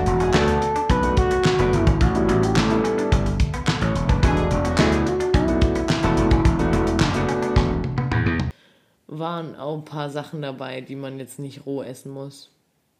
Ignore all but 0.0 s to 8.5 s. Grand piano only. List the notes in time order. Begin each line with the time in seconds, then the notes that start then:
0.20 D4 F#4
0.33 A3 B3 D4 F#4
0.89 D4 F#4
1.03 A3 B3 D4 F#4
1.59 A3 B3 D4 F#4
2.15 G3 B3 D4 E4
2.70 G3 B3 D4 E4
3.68 A4
3.81 C#5
4.09 B4
4.23 A3 B3 D4 F#4
4.64 D4 F#4
4.78 A3 B3 D4 F#4
5.34 D4 F#4
5.48 A3 B3 D4 F#4
6.03 A3 B3 D4 F#4
6.59 A3 B3 D4 F#4
7.15 A3 B3 D4 F#4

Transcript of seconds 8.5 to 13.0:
waren auch ein paar Sachen dabei, die man jetzt nicht roh essen muss.